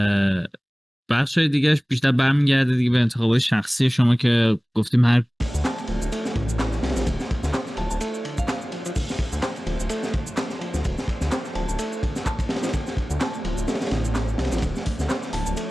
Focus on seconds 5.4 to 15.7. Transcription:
Already playing: analog synth pad F3 A3 D4 A4
5.41 kick, ride
5.54 detuned saw bass D2, shaker
5.65 reed electric piano C4, synth bell A5, snare, clap, ride, shaker
5.78 ride, shaker
5.87 detuned saw bass D1, reed electric piano F3, ride
6.02 detuned saw bass D1, shaker
6.12 reed electric piano A3, ride, shaker
6.25 snare, shaker
6.35 detuned saw bass A1, reed electric piano D3, kick, ride
6.49 shaker
6.59 snare, clap, ride, shaker
6.73 snare, shaker
6.83 detuned saw bass C2, reed electric piano F3, snare, ride
6.89 snare, ride
6.96 detuned saw bass A1, reed electric piano F3, snare, ride, shaker
7.01 snare, ride
7.06 detuned saw bass D1, reed electric piano D3, analog synth pad C5, kick, ride, shaker
7.20 snare, shaker
7.31 kick, ride
7.43 detuned saw bass D2, snare, shaker
7.54 reed electric piano C4, snare, clap, ride, shaker
7.67 snare, shaker
7.77 detuned saw bass D1, reed electric piano F3, synth bell A5, ride
7.91 detuned saw bass D1, synth bell A5, shaker
8.01 reed electric piano A3, ride, shaker
8.14 shaker
8.25 reed electric piano D3, ride
8.38 synth bell F5, kick, shaker
8.48 synth bell F5, snare, clap, ride, shaker
8.61 shaker
8.72 reed electric piano F3, ride
8.85 reed electric piano F3, ride, shaker
8.96 reed electric piano D3, kick, open hi-hat, shaker
9.09 snare, shaker
9.19 kick, ride
9.32 detuned saw bass D2, shaker
9.42 reed electric piano C4, snare, clap, ride, shaker
9.56 ride, shaker
9.66 detuned saw bass D1, reed electric piano F3, ride
9.80 detuned saw bass D1, shaker
9.89 reed electric piano A3, ride, shaker
10.03 snare, shaker
10.13 reed electric piano D3, kick, ride
10.27 shaker
10.37 snare, clap, ride, shaker
10.50 snare, shaker
10.61 reed electric piano F3, ride
10.74 detuned saw bass D2, reed electric piano F3, snare, shaker
10.84 detuned saw bass D1, reed electric piano D3, kick, ride, shaker
10.98 snare, shaker
11.08 kick, ride
11.21 detuned saw bass D2, snare, shaker
11.31 reed electric piano C4, snare, clap, ride, shaker
11.45 snare, shaker
11.55 detuned saw bass D1, reed electric piano F3, synth bell A5, ride
11.69 detuned saw bass D1, synth bell A5, shaker
11.79 reed electric piano A3, ride, shaker
11.92 shaker
12.02 reed electric piano D3, kick, ride
12.16 snare, shaker
12.26 synth bell A5, kick, clap, ride, shaker
12.39 kick, ride, shaker
12.49 reed electric piano F3, snare, ride
12.56 snare, ride
12.63 reed electric piano F3, snare, ride, shaker
12.69 snare, ride
12.73 reed electric piano D3, kick, ride, shaker
12.87 snare, shaker
12.97 kick, ride
13.10 detuned saw bass D2, shaker
13.21 reed electric piano C4, synth bell A5, snare, clap, ride, shaker
13.33 ride, shaker
13.44 detuned saw bass D1, reed electric piano F3, ride
13.58 detuned saw bass D1, shaker
13.68 reed electric piano A3, snare, ride, shaker
13.75 snare, ride
13.81 snare, ride, shaker
13.87 snare, ride
13.91 detuned saw bass A1, reed electric piano D3, snare, ride
14.05 shaker
14.15 snare, clap, ride, shaker
14.28 shaker
14.38 detuned saw bass C2, reed electric piano F3, snare, ride
14.45 snare, ride
14.52 detuned saw bass A1, reed electric piano F3, snare, ride, shaker
14.57 snare, ride
14.62 detuned saw bass D1, reed electric piano D3, analog synth pad B4, kick, ride, shaker
14.76 snare, shaker
14.86 kick, open hi-hat, ride
14.99 detuned saw bass D2, snare, shaker
15.09 reed electric piano C4, snare, clap, ride, shaker
15.23 snare, shaker
15.33 detuned saw bass D1, reed electric piano D3, synth bell A5, open hi-hat, ride
15.46 detuned saw bass D1, synth bell A5, shaker
15.57 reed electric piano A3, ride, shaker

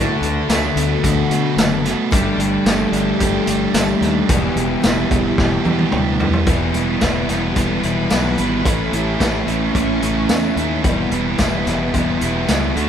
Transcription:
Already playing: fingered electric bass A2, distorted electric guitar D3, overdriven electric guitar D3 A3 D4 F#4, steel-string acoustic guitar A3 B3 F#4, string machine F#4 A4 B4 D5
0.21 fingered electric bass D2, steel-string acoustic guitar A3 B3 F#4, closed hi-hat
0.48 fingered electric bass D2, steel-string acoustic guitar D3 B3 F#4, distorted electric guitar A3, snare, closed hi-hat, tambourine
0.76 fingered electric bass D2, distorted electric guitar B3, closed hi-hat
1.03 fingered electric bass D2, distorted electric guitar F#4, kick, closed hi-hat
1.30 fingered electric bass D3, steel-string acoustic guitar A3 F#4, distorted electric guitar B3, closed hi-hat
1.56 fingered electric bass F#1, steel-string acoustic guitar D3 B3 F#4, distorted electric guitar A3, snare, closed hi-hat, tambourine
1.84 steel-string acoustic guitar A3 F#4, distorted electric guitar B3, snare, closed hi-hat
2.11 fingered electric bass G1, distorted electric guitar G3, steel-string acoustic guitar A3 D4 G4, overdriven electric guitar A3 D4 G4, string machine D4 G4 A4 D5, kick, closed hi-hat
2.38 fingered electric bass G1, steel-string acoustic guitar A3 D4 G4, closed hi-hat
2.66 fingered electric bass G1, steel-string acoustic guitar G3 D4 G4, distorted electric guitar A3, snare, closed hi-hat, tambourine
2.92 fingered electric bass G1, distorted electric guitar D4, closed hi-hat
3.19 fingered electric bass G1, distorted electric guitar G4, kick, closed hi-hat
3.47 fingered electric bass G1, steel-string acoustic guitar A3 G4, distorted electric guitar D4, closed hi-hat
3.73 fingered electric bass G1, steel-string acoustic guitar G3 D4 G4, distorted electric guitar A3, snare, closed hi-hat, tambourine
4.01 fingered electric bass D#2, steel-string acoustic guitar A3 G4, distorted electric guitar D4, snare, closed hi-hat
4.28 fingered electric bass E1, distorted electric guitar E2, overdriven electric guitar B2 E3 G3 E4 G4, steel-string acoustic guitar B2 E3 G3 B3 G4, string machine E4 G4 B4 E5, kick, closed hi-hat
4.56 fingered electric bass E1, steel-string acoustic guitar E3 G3 B3 G4, closed hi-hat
4.82 fingered electric bass E1, steel-string acoustic guitar E3 B3 G4, distorted electric guitar G3, snare, closed hi-hat, tambourine
5.10 fingered electric bass E1, distorted electric guitar B3, kick, closed hi-hat
5.38 fingered electric bass E1, distorted electric guitar G4, kick, snare
5.65 fingered electric bass E2, steel-string acoustic guitar E3 G3 G4, distorted electric guitar B3, high tom
5.79 high tom
5.92 fingered electric bass D2, steel-string acoustic guitar E3 B3 G4, distorted electric guitar G3, mid tom
6.19 steel-string acoustic guitar E3 G3 G4, distorted electric guitar B3, floor tom
6.33 floor tom
6.46 fingered electric bass E1, distorted electric guitar E2 B2 E3 G3 B3 E4, kick, closed hi-hat
6.73 fingered electric bass E1, distorted electric guitar E2 B2 E3 G3 B3 E4, closed hi-hat
7.01 fingered electric bass E1, distorted electric guitar E2 B2 E3 G3 B3 E4, kick, snare, closed hi-hat, tambourine
7.27 fingered electric bass E1, distorted electric guitar E2 B2 E3 G3 B3 E4, string machine E4, snare, closed hi-hat
7.44 string machine G4
7.56 fingered electric bass E1, distorted electric guitar E2 B2 E3 G3 B3 E4, string machine A4, kick, closed hi-hat
7.71 string machine B4
7.83 fingered electric bass E1, distorted electric guitar E2 B2 E3 G3 B3 E4, closed hi-hat
8.10 fingered electric bass B1, distorted electric guitar E2 B2 E3 G3 B3 E4, snare, closed hi-hat, tambourine
8.38 fingered electric bass G#1, distorted electric guitar E2 B2 E3 G3 B3 E4, closed hi-hat
8.65 fingered electric bass A1, distorted electric guitar A2 E3 A3 C#4 E4, kick, closed hi-hat
8.79 string machine A4
8.93 fingered electric bass A1, distorted electric guitar A2 E3 A3 C#4 E4, string machine G4, closed hi-hat
9.19 fingered electric bass A1, distorted electric guitar A2 E3 A3 C#4 E4, string machine E4, kick, snare, closed hi-hat, tambourine
9.47 fingered electric bass A1, distorted electric guitar A2 E3 A3 C#4 E4, string machine C#4, closed hi-hat
9.73 fingered electric bass A1, distorted electric guitar A2 E3 A3 C#4 E4, kick, closed hi-hat
10.02 fingered electric bass A1, distorted electric guitar A2 E3 A3 C#4 E4, closed hi-hat
10.28 fingered electric bass E2, distorted electric guitar A2 E3 A3 C#4 E4, snare, closed hi-hat, tambourine
10.55 fingered electric bass D#2, distorted electric guitar A2 E3 A3 C#4 E4, closed hi-hat
10.82 fingered electric bass E1, distorted electric guitar E2 B2 E3 G3 B3 E4, kick, closed hi-hat
11.10 fingered electric bass E1, distorted electric guitar E2 B2 E3 G3 B3 E4, closed hi-hat
11.38 fingered electric bass E1, distorted electric guitar E2 B2 E3 G3 B3 E4, kick, snare, closed hi-hat, tambourine
11.65 fingered electric bass E1, distorted electric guitar E2 B2 E3 G3 B3 E4, snare, closed hi-hat
11.92 fingered electric bass E1, distorted electric guitar E2 B2 E3 G3 B3 E4, kick, closed hi-hat
12.20 fingered electric bass E1, distorted electric guitar E2 B2 E3 G3 B3 E4, closed hi-hat
12.47 fingered electric bass C#2, distorted electric guitar E2 B2 E3 G3 B3 E4, snare, closed hi-hat, tambourine
12.75 fingered electric bass D2, distorted electric guitar D3 A3 D4 F#4, closed hi-hat

